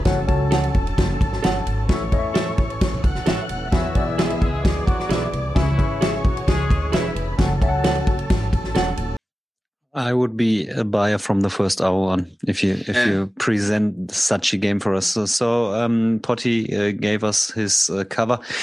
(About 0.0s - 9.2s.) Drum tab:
RD |x-x-xxxxx-x-x-x-|x-x-x-xxx-x-x-x-|x-x-xxx-x-x-x-x-|x-x-x-xxx-x-x-x-|
SD |o---o---o--oo---|o---o---o--oo---|o---o---o--oo---|o---o---o---o---|
BD |o-o---o-o-o-----|o-o---o-o-o-----|o-o---o-o-o-----|o-o---o-o-o-----|

RD |x-x-xxxxx-x-x-x-|
SD |o---o---o--oo---|
BD |o-o---o-o-o-----|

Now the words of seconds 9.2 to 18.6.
I would be a buyer from the first hour on if you if Yeah. you present such a game for us. So, so um, Potti uh, gave us his uh, cover.